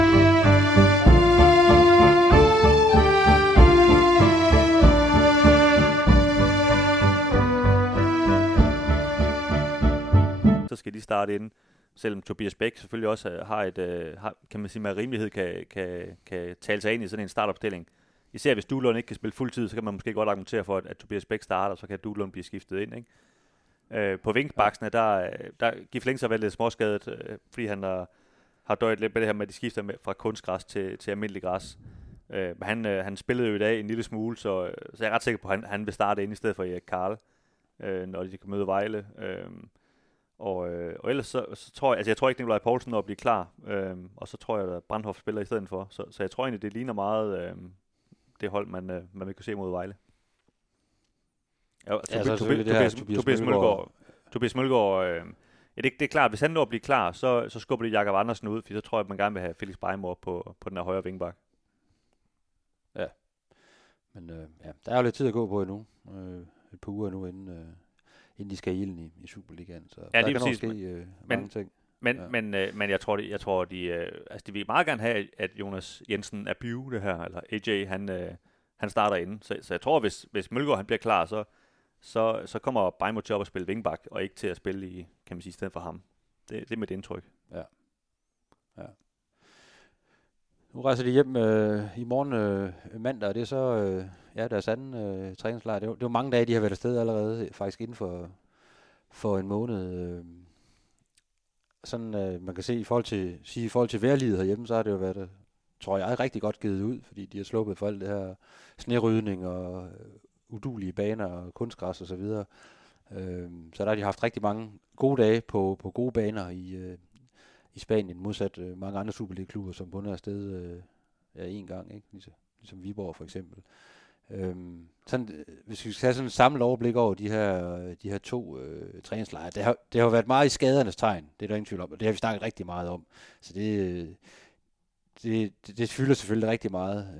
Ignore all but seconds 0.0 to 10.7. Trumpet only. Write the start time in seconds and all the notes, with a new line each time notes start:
Already playing: E4
0.44 D4
1.06 F4
2.31 A4
2.94 G4
3.57 F4
4.20 E4
4.81 D4
6.06 D4
7.31 B3
7.94 E4
8.57 D4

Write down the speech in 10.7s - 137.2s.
så skal de starte ind. Selvom Tobias Bæk selvfølgelig også har et, øh, har, kan man sige med rimelighed, kan, kan, kan tale sig ind i sådan en startopstilling. Især hvis Duelund ikke kan spille fuldtid, så kan man måske godt argumentere for, at, at Tobias Bæk starter, så kan Duelund blive skiftet ind. Ikke? Øh, på vinkbaksene, der, der Gif Links har været lidt småskadet, øh, fordi han har, har døjet lidt med det her med, at de skifter med, fra kunstgræs til, til almindelig græs. Øh, men han, øh, han spillede jo i dag en lille smule, så, øh, så jeg er ret sikker på, at han, han vil starte ind i stedet for Erik Karl, øh, når de kan møde Vejle. Øh, og, øh, og ellers så, så tror jeg, altså jeg tror ikke, Nikolaj Poulsen når at blive klar, øh, og så tror jeg, at Brandhoff spiller i stedet for. Så, så jeg tror egentlig, det ligner meget øh, det hold, man, øh, man vil kunne se mod Vejle. Ja, Ja, så selvfølgelig det her Tobias, Tobias Tobias Mølgaard. Tobias Mølgaard, øh, ja, det, det er klart, hvis han når at blive klar, så, så skubber det Jakob Andersen ud, for så tror jeg, at man gerne vil have Felix Beimor på, på den her højre vingbak. Men øh, ja, der er jo lidt tid at gå på endnu. Øh, et par uger nu, inden, øh, inden de skal i i, i Superligaen. Så Ja, der kan præcis, ske øh, mange ting. Men, Ja. ja. men, øh, men jeg tror, de, jeg tror de, øh, altså de vil meget gerne have, at Jonas Jensen er bio det her, eller AJ, han, øh, han starter inden. Så, så jeg tror, hvis, hvis Mølgaard han bliver klar, så, så, så kommer Bejmo til op at spille vingbak, og ikke til at spille i, kan man sige, i stedet for ham. Det, det er mit indtryk. Ja. ja. Nu rejser de hjem øh, i morgen øh, mandag, og det er så øh, ja, deres anden øh, træningslejr. Det er, jo- det er jo mange dage, de har været afsted allerede, faktisk inden for, for en måned. Øh. Sådan, øh, man kan se i forhold til, sige, i forhold til vejrlivet herhjemme, så har det jo været, tror jeg, rigtig godt givet ud, fordi de har sluppet for alt det her snerydning og øh, udulige baner og kunstgræs og så videre. Øh, så der har de haft rigtig mange gode dage på, på gode baner i, øh, i Spanien, modsat øh, mange andre Superliga-klubber, som bundet afsted øh, ja, en gang, ikke? Ligesom, ligesom Viborg for eksempel. Øhm, sådan, øh, hvis vi skal have sådan et samlet overblik over de her, de her to øh, træningslejre, det har, det har været meget i skadernes tegn, det er der ingen tvivl om, og det har vi snakket rigtig meget om. Så det, øh, det, det, det fylder selvfølgelig rigtig meget.